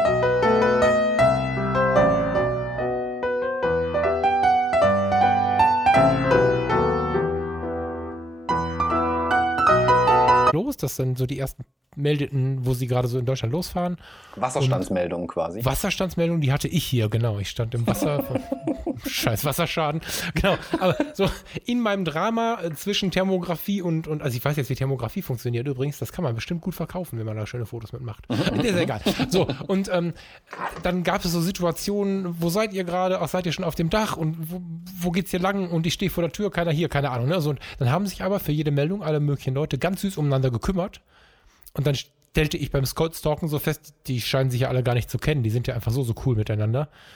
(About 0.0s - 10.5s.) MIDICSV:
0, 0, Header, 1, 2, 480
1, 0, Start_track
1, 0, Key_signature, 1, "minor"
1, 0, Tempo, 386847
1, 60, Time_signature, 3, 2, 24, 8
1, 2942, Tempo, 430108
1, 3902, Tempo, 404585
1, 5342, Tempo, 383387
1, 6782, Tempo, 357995
1, 7742, Tempo, 417537
1, 8702, Tempo, 452489
1, 10142, Tempo, 395257
1, 12594, End_track
2, 0, Start_track
2, 0, Title_t, "Grand piano"
2, 0, Program_c, 0, 0
2, 63, Note_on_c, 0, 75, 113
2, 82, Note_on_c, 0, 35, 73
2, 280, Note_on_c, 0, 71, 109
2, 295, Note_off_c, 0, 75, 0
2, 323, Control_c, 0, 64, 127
2, 527, Note_on_c, 0, 69, 117
2, 537, Note_off_c, 0, 71, 0
2, 539, Note_on_c, 0, 57, 66
2, 540, Note_off_c, 0, 35, 0
2, 542, Note_on_c, 0, 59, 78
2, 765, Note_on_c, 0, 71, 116
2, 790, Note_off_c, 0, 69, 0
2, 1016, Note_on_c, 0, 75, 127
2, 1023, Note_off_c, 0, 71, 0
2, 1054, Control_c, 0, 64, 0
2, 1439, Note_off_c, 0, 57, 0
2, 1441, Note_off_c, 0, 59, 0
2, 1473, Note_on_c, 0, 76, 127
2, 1479, Note_off_c, 0, 75, 0
2, 1482, Note_on_c, 0, 36, 82
2, 1701, Control_c, 0, 64, 127
2, 1939, Note_off_c, 0, 36, 0
2, 1945, Note_on_c, 0, 67, 74
2, 1947, Note_on_c, 0, 55, 65
2, 2168, Note_on_c, 0, 72, 108
2, 2195, Note_off_c, 0, 76, 0
2, 2391, Note_off_c, 0, 67, 0
2, 2392, Note_off_c, 0, 55, 0
2, 2429, Note_off_c, 0, 72, 0
2, 2429, Note_on_c, 0, 74, 118
2, 2440, Note_on_c, 0, 54, 54
2, 2441, Note_on_c, 0, 33, 82
2, 2449, Note_on_c, 0, 60, 56
2, 2465, Control_c, 0, 64, 0
2, 2468, Note_on_c, 0, 66, 53
2, 2686, Control_c, 0, 64, 127
2, 2889, Note_off_c, 0, 54, 0
2, 2894, Note_off_c, 0, 60, 0
2, 2898, Note_off_c, 0, 74, 0
2, 2904, Note_off_c, 0, 66, 0
2, 2916, Note_on_c, 0, 74, 102
2, 2924, Note_off_c, 0, 33, 0
2, 2934, Note_on_c, 0, 35, 61
2, 2956, Control_c, 0, 64, 0
2, 3167, Control_c, 0, 64, 127
2, 3402, Note_on_c, 0, 75, 82
2, 3404, Note_off_c, 0, 35, 0
2, 3411, Note_off_c, 0, 74, 0
2, 3417, Note_on_c, 0, 59, 54
2, 3420, Note_on_c, 0, 66, 59
2, 3437, Control_c, 0, 64, 0
2, 3891, Note_off_c, 0, 75, 0
2, 3898, Note_on_c, 0, 71, 98
2, 4125, Note_on_c, 0, 72, 80
2, 4137, Note_off_c, 0, 71, 0
2, 4323, Note_off_c, 0, 59, 0
2, 4325, Note_off_c, 0, 66, 0
2, 4367, Note_off_c, 0, 72, 0
2, 4371, Note_on_c, 0, 71, 102
2, 4387, Note_on_c, 0, 40, 67
2, 4580, Control_c, 0, 64, 127
2, 4735, Note_off_c, 0, 71, 0
2, 4746, Note_on_c, 0, 74, 94
2, 4855, Note_off_c, 0, 40, 0
2, 4855, Note_on_c, 0, 76, 91
2, 4867, Note_off_c, 0, 74, 0
2, 4868, Note_on_c, 0, 59, 57
2, 4870, Note_on_c, 0, 67, 63
2, 4875, Control_c, 0, 64, 0
2, 5093, Note_on_c, 0, 79, 110
2, 5104, Note_off_c, 0, 76, 0
2, 5328, Note_on_c, 0, 78, 122
2, 5335, Note_off_c, 0, 79, 0
2, 5693, Note_off_c, 0, 78, 0
2, 5699, Note_on_c, 0, 76, 112
2, 5770, Note_off_c, 0, 59, 0
2, 5771, Note_off_c, 0, 67, 0
2, 5807, Note_on_c, 0, 74, 119
2, 5816, Note_off_c, 0, 76, 0
2, 5823, Note_on_c, 0, 43, 74
2, 6056, Control_c, 0, 64, 127
2, 6172, Note_off_c, 0, 74, 0
2, 6183, Note_on_c, 0, 78, 109
2, 6292, Note_off_c, 0, 43, 0
2, 6302, Note_on_c, 0, 79, 107
2, 6306, Note_off_c, 0, 78, 0
2, 6314, Note_on_c, 0, 59, 69
2, 6319, Note_on_c, 0, 71, 76
2, 6780, Note_on_c, 0, 81, 127
2, 6781, Note_off_c, 0, 79, 0
2, 6800, Control_c, 0, 64, 0
2, 7139, Note_off_c, 0, 81, 0
2, 7140, Note_on_c, 0, 79, 127
2, 7207, Note_off_c, 0, 59, 0
2, 7210, Note_off_c, 0, 71, 0
2, 7245, Note_on_c, 0, 76, 127
2, 7255, Note_off_c, 0, 79, 0
2, 7260, Note_on_c, 0, 33, 86
2, 7263, Note_on_c, 0, 48, 60
2, 7268, Note_on_c, 0, 60, 62
2, 7284, Note_on_c, 0, 69, 61
2, 7465, Control_c, 0, 64, 127
2, 7645, Note_on_c, 0, 72, 89
2, 7646, Note_off_c, 0, 76, 0
2, 7698, Note_off_c, 0, 48, 0
2, 7701, Note_off_c, 0, 60, 0
2, 7709, Note_off_c, 0, 69, 0
2, 7730, Note_off_c, 0, 33, 0
2, 7739, Note_off_c, 0, 72, 0
2, 7739, Note_on_c, 0, 71, 122
2, 7753, Note_on_c, 0, 52, 63
2, 7754, Note_on_c, 0, 35, 81
2, 7756, Note_on_c, 0, 59, 58
2, 7759, Control_c, 0, 64, 0
2, 7765, Note_on_c, 0, 67, 58
2, 7968, Control_c, 0, 64, 127
2, 8165, Note_off_c, 0, 52, 0
2, 8167, Note_off_c, 0, 59, 0
2, 8172, Note_off_c, 0, 67, 0
2, 8183, Note_on_c, 0, 69, 111
2, 8198, Note_off_c, 0, 35, 0
2, 8203, Note_on_c, 0, 54, 54
2, 8204, Note_on_c, 0, 39, 78
2, 8205, Note_off_c, 0, 71, 0
2, 8215, Note_on_c, 0, 59, 58
2, 8219, Control_c, 0, 64, 0
2, 8221, Note_on_c, 0, 66, 56
2, 8445, Control_c, 0, 64, 127
2, 8655, Note_off_c, 0, 54, 0
2, 8660, Note_off_c, 0, 59, 0
2, 8663, Note_off_c, 0, 66, 0
2, 8686, Note_off_c, 0, 39, 0
2, 8691, Note_off_c, 0, 69, 0
2, 8696, Note_on_c, 0, 67, 89
2, 8715, Note_on_c, 0, 40, 64
2, 8716, Control_c, 0, 64, 0
2, 8916, Control_c, 0, 64, 127
2, 9187, Note_off_c, 0, 40, 0
2, 9212, Note_on_c, 0, 59, 56
2, 9218, Note_on_c, 0, 64, 55
2, 9680, Note_off_c, 0, 67, 0
2, 9692, Control_c, 0, 64, 0
2, 10108, Note_off_c, 0, 59, 0
2, 10111, Note_off_c, 0, 64, 0
2, 10125, Note_on_c, 0, 83, 109
2, 10141, Note_on_c, 0, 71, 80
2, 10142, Note_on_c, 0, 40, 70
2, 10348, Control_c, 0, 64, 127
2, 10485, Note_off_c, 0, 71, 0
2, 10502, Note_off_c, 0, 83, 0
2, 10502, Note_on_c, 0, 86, 103
2, 10624, Note_on_c, 0, 88, 96
2, 10625, Note_off_c, 0, 40, 0
2, 10635, Note_off_c, 0, 86, 0
2, 10638, Note_on_c, 0, 76, 77
2, 10641, Note_on_c, 0, 59, 62
2, 10644, Note_on_c, 0, 64, 71
2, 11092, Note_off_c, 0, 76, 0
2, 11118, Note_on_c, 0, 90, 126
2, 11119, Note_off_c, 0, 88, 0
2, 11126, Note_on_c, 0, 78, 103
2, 11144, Control_c, 0, 64, 0
2, 11442, Note_off_c, 0, 78, 0
2, 11451, Note_on_c, 0, 88, 125
2, 11461, Note_off_c, 0, 90, 0
2, 11532, Note_off_c, 0, 59, 0
2, 11533, Note_off_c, 0, 64, 0
2, 11555, Note_on_c, 0, 87, 123
2, 11572, Note_off_c, 0, 88, 0
2, 11581, Note_on_c, 0, 35, 85
2, 11581, Note_on_c, 0, 75, 112
2, 11787, Control_c, 0, 64, 127
2, 11798, Note_off_c, 0, 75, 0
2, 11802, Note_off_c, 0, 87, 0
2, 11815, Note_on_c, 0, 83, 125
2, 11828, Note_on_c, 0, 71, 94
2, 12045, Note_off_c, 0, 35, 0
2, 12048, Note_on_c, 0, 81, 127
2, 12049, Note_off_c, 0, 71, 0
2, 12059, Note_off_c, 0, 83, 0
2, 12065, Note_on_c, 0, 69, 94
2, 12068, Note_on_c, 0, 66, 80
2, 12069, Note_on_c, 0, 59, 74
2, 12291, Note_off_c, 0, 69, 0
2, 12299, Note_off_c, 0, 81, 0
2, 12299, Note_on_c, 0, 83, 127
2, 12308, Note_on_c, 0, 71, 96
2, 12527, Note_on_c, 0, 87, 127
2, 12528, Note_off_c, 0, 71, 0
2, 12540, Note_off_c, 0, 83, 0
2, 12546, Note_on_c, 0, 75, 104
2, 12556, Control_c, 0, 64, 0
2, 12594, Note_off_c, 0, 59, 0
2, 12594, Note_off_c, 0, 66, 0
2, 12594, Note_off_c, 0, 75, 0
2, 12594, Note_off_c, 0, 87, 0
2, 12594, End_track
0, 0, End_of_file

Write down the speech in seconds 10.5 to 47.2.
los. Das sind so die ersten meldeten, wo sie gerade so in Deutschland losfahren. Wasserstandsmeldungen quasi. Wasserstandsmeldungen, die hatte ich hier, genau. Ich stand im Wasser. Scheiß Wasserschaden. Genau. Aber so in meinem Drama äh, zwischen Thermografie und, und, also ich weiß jetzt, wie Thermografie funktioniert übrigens. Das kann man bestimmt gut verkaufen, wenn man da schöne Fotos mitmacht. ist ja egal. So, und ähm, dann gab es so Situationen, wo seid ihr gerade? Ach, seid ihr schon auf dem Dach? Und wo, wo geht's hier lang? Und ich stehe vor der Tür, keiner hier, keine Ahnung. Ne? So, und dann haben sich aber für jede Meldung alle möglichen Leute ganz süß umeinander gekümmert. Und dann stellte ich beim Stalken so fest, die scheinen sich ja alle gar nicht zu kennen. Die sind ja einfach so, so cool miteinander.